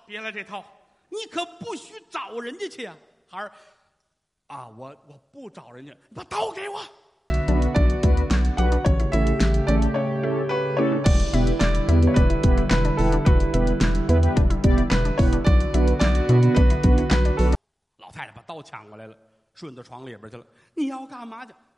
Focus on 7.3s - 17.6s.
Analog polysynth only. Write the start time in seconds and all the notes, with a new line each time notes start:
7.49 B3 D4 F#4 B4
8.03 B3 D4 F#4 B4
8.58 B3 D4 F#4 B4
9.14 A3 C#4 E4 A4
9.68 A3 C#4 E4 A4
10.23 A3 C#4 E4 A4
10.78 A3 C#4 E4 A4
11.33 B3 E4 G4 B4
11.89 B3 E4 G4 B4
12.02 B3 E4 G4 B4
12.43 B3 E4 G4 B4
12.99 B3 E4 G4 B4
13.54 B3 E4 G4 B4
14.09 B3 E4 G4 B4
14.23 B3 E4 G4 B4
14.64 B3 E4 G4 D5
15.19 B3 E4 G4 B4
15.74 B3 D4 F#4 B4
16.29 B3 D4 F#4 B4
16.43 B3 D4 F#4 B4
16.84 B3 D4 F#4 B4
17.39 B3 D4 F#4 B4